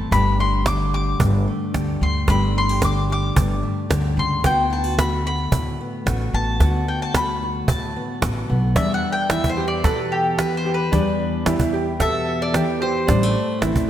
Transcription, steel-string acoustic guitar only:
0.00 0.11 E2 medium
0.00 0.12 A3 medium
0.00 0.12 E4 medium
0.11 1.20 G2 medium
0.11 1.47 A3 medium
0.11 0.65 D4 medium
0.11 0.39 G4 medium
0.39 0.93 G4 medium
0.65 1.73 D3 medium
0.65 2.30 D4 soft
0.93 1.74 G4 medium
1.20 2.25 G2 medium
1.48 2.01 A3 medium
1.75 2.81 D3 medium
1.75 2.25 G4 medium
2.02 2.29 A3 soft
2.29 3.34 G2 medium
2.29 3.62 A3 medium
2.29 2.83 D4 medium
2.29 2.55 G4 medium
2.55 2.69 E4 medium
2.69 3.09 G4 medium
2.82 3.88 D3 soft
2.82 4.44 D4 medium
3.10 3.89 G4 medium
3.36 4.41 G2 medium
3.63 4.17 A3 medium
3.89 4.43 D3 medium
3.89 4.41 G4 medium
4.17 4.48 A3 medium
4.44 6.60 D3 medium
4.44 5.80 B3 medium
4.44 4.70 F#4 medium
4.70 4.84 E4 medium
4.84 4.97 F#4 medium
4.97 6.05 A3 medium
4.97 5.25 F#4 medium
5.26 6.06 F#4 medium
5.52 6.60 A2 medium
5.81 6.34 B3 medium
6.06 6.57 A3 medium
6.06 6.57 F#4 medium
6.35 6.61 B3 soft
6.61 8.77 D3 medium
6.61 7.95 B3 medium
6.61 6.88 F#4 medium
6.89 7.14 F#4 medium
7.15 8.22 A3 soft
7.15 7.41 F#4 medium
7.42 8.22 F#4 medium
7.68 8.76 A2 medium
7.96 8.49 B3 medium
8.23 8.73 A3 soft
8.23 8.74 F#4 soft
8.50 9.29 B3 medium
8.77 10.91 E2 medium
8.77 10.92 G3 medium
9.30 10.37 E3 medium
9.30 10.37 B3 medium
9.57 10.65 G4 medium
9.84 10.38 B2 medium
10.37 11.46 E3 medium
10.37 13.08 B3 medium
10.66 10.89 G4 medium
10.92 13.08 E2 medium
10.92 13.07 G3 medium
11.46 12.54 E3 medium
11.46 11.72 G4 medium
11.74 12.54 G4 medium
12.01 12.54 B2 medium
12.54 13.62 E3 medium
12.54 12.82 G4 medium
12.83 13.06 G4 medium
13.09 13.90 A2 medium
13.09 13.23 G3 medium
13.23 13.90 A3 soft
13.63 13.90 E3 medium
13.63 13.90 C4 medium

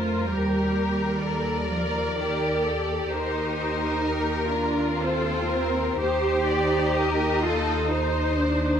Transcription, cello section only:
0.00 0.31 A3 medium
0.32 1.68 G3 medium
1.71 2.18 F3 medium
2.18 2.64 D#3 medium
3.11 4.48 D#4 medium
4.52 5.00 D4 medium
5.00 6.00 C4 medium
6.00 7.41 G4 medium
7.44 7.91 F4 medium
7.90 8.38 D#4 medium
8.38 8.80 D4 medium

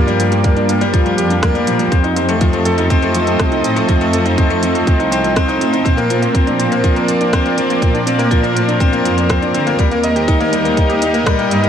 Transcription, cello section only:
0.00 1.10 G2 loud
1.18 1.59 F2 loud
1.67 1.82 A#2 medium
1.92 3.32 F2 loud
3.39 3.54 C2 loud
3.64 3.79 A2 loud
3.89 4.79 F2 loud
4.87 5.53 C2 medium
5.61 5.76 A2 medium
5.85 7.25 A#2 loud
7.82 8.97 A#2 loud
9.05 9.46 F2 medium
9.54 9.69 D3 medium
9.79 11.19 D#2 loud
11.26 11.41 A#2 loud
11.51 11.66 G2 loud

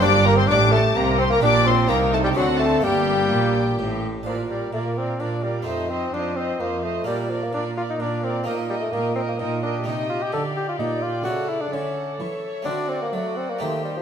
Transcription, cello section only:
0.03 0.50 G2 medium
0.50 0.96 A2 medium
0.97 1.42 C3 medium
1.43 1.89 A#2 medium
1.90 2.37 C3 medium
2.37 2.84 D3 medium
2.84 3.31 G2 medium
3.32 3.79 A#2 medium
3.79 4.25 A2 medium
4.26 4.68 A#2 medium
4.73 5.15 A#2 soft
5.19 5.61 A#2 soft
5.66 6.08 F2 soft
6.13 6.54 F2 soft
6.60 7.01 F2 soft
7.07 7.48 A#2 soft
7.53 7.94 A#2 soft
8.00 8.41 A#2 soft
8.47 8.88 A#2 medium
8.94 9.34 A#2 medium
9.40 9.81 A#2 medium
9.87 10.30 C3 medium
10.33 10.76 D3 medium
10.80 11.23 A#2 medium
11.26 11.69 C#3 medium
11.73 12.16 D3 medium
12.19 12.63 E3 medium
12.66 13.10 D3 medium
13.13 13.57 F#3 medium
13.60 14.01 D#3 soft

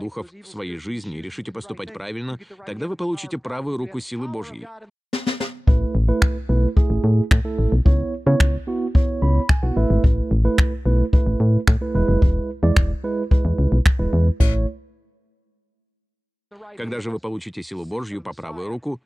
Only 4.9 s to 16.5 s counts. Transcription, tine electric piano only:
5.67 5.95 A3 medium
5.67 5.95 E4 medium
5.67 5.95 B4 medium
6.08 6.36 A3 medium
6.08 6.36 E4 medium
6.08 6.36 B4 medium
6.49 6.67 A3 medium
6.49 6.68 E4 medium
6.49 6.68 B4 medium
6.76 7.22 A3 medium
6.76 7.23 E4 medium
6.76 7.23 G#4 medium
7.45 7.72 A3 medium
7.45 7.72 E4 medium
7.45 7.72 A4 medium
7.85 8.13 B3 medium
7.85 8.13 E4 medium
7.85 8.13 C#5 medium
8.26 8.54 B3 medium
8.26 8.54 E4 medium
8.26 8.54 C#5 medium
8.67 8.86 B3 medium
8.67 8.86 E4 medium
8.67 8.86 F#4 medium
8.95 9.41 B3 medium
8.95 9.41 E4 medium
8.95 9.41 C#5 medium
9.22 9.47 B5 medium
9.49 9.62 G#5 medium
9.63 9.76 B3 medium
9.63 9.75 E4 medium
9.63 9.77 F#4 medium
9.63 9.76 F#5 medium
9.76 10.31 A3 medium
9.76 10.31 E4 medium
9.76 10.31 B4 medium
9.76 10.02 E5 medium
10.45 10.72 A3 medium
10.45 10.72 E4 medium
10.45 10.72 B4 medium
10.86 11.04 A3 medium
10.86 11.04 E4 medium
10.86 11.04 B4 medium
11.13 11.59 A3 medium
11.13 11.59 E4 medium
11.13 11.59 B4 medium
11.81 11.95 A3 medium
11.81 11.94 E4 medium
11.81 11.94 B4 medium
11.95 12.49 G#3 medium
11.95 12.49 E4 medium
11.95 12.50 B4 loud
12.63 12.90 G#3 medium
12.63 12.91 E4 medium
12.63 12.91 D5 medium
13.04 13.22 G#3 medium
13.04 13.22 E4 medium
13.04 13.22 B4 medium
13.31 13.77 G#3 medium
13.31 13.77 E4 medium
13.31 13.77 B4 medium
13.99 14.27 G#3 medium
13.99 14.27 E4 medium
13.99 14.27 B4 medium
14.40 14.65 A3 medium
14.40 14.66 E4 medium
14.40 14.66 C#5 medium

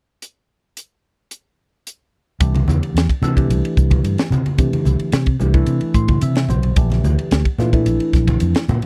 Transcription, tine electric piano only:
2.40 3.08 E3 medium
2.40 3.08 A3 medium
2.40 3.08 D4 medium
2.40 3.08 G4 medium
3.22 3.34 E3 medium
3.22 3.34 A3 medium
3.22 3.34 D4 medium
3.22 3.34 A4 medium
3.36 4.26 E3 medium
3.36 4.26 A3 medium
3.36 4.26 D4 medium
3.36 4.26 G4 medium
4.58 5.26 E3 medium
4.58 5.26 A3 medium
4.58 5.26 D4 medium
4.58 5.26 G4 medium
5.40 5.52 E3 medium
5.40 5.52 A3 medium
5.40 5.52 D4 medium
5.40 5.53 G4 medium
5.54 6.44 E3 medium
5.54 6.44 A3 medium
5.54 6.44 D4 medium
5.54 6.44 E4 medium
5.95 6.20 C6 medium
6.23 6.48 E5 medium
6.50 6.75 C5 medium
6.77 7.45 E3 medium
6.77 7.45 A3 medium
6.77 7.45 D4 medium
6.77 7.45 G4 medium
7.59 7.71 E3 medium
7.59 7.71 A3 medium
7.59 7.71 D4 medium
7.59 7.71 F4 medium
7.73 8.63 E3 medium
7.73 8.63 A3 medium
7.73 8.63 D4 medium
7.73 8.63 E4 medium

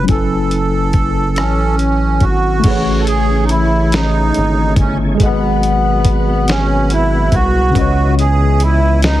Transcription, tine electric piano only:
0.03 2.58 F#3 medium
0.03 2.59 C#4 medium
0.08 2.60 E4 soft
0.08 2.62 A4 soft
0.08 2.61 G#5 soft
0.15 2.63 B4 medium
2.59 5.15 E3 medium
2.59 5.13 A3 medium
2.65 5.16 G#4 medium
2.65 5.18 B4 medium
2.71 5.19 C#5 medium
5.15 7.69 G#3 medium
5.15 7.70 G#4 medium
5.20 5.27 A4 soft
5.20 7.73 D#5 medium
5.26 7.74 B4 medium
5.26 7.74 F#5 medium
7.70 9.20 C#3 medium
7.70 9.20 C#4 medium
7.76 9.20 B4 medium
7.76 9.20 D#5 medium
7.81 9.20 C#5 medium

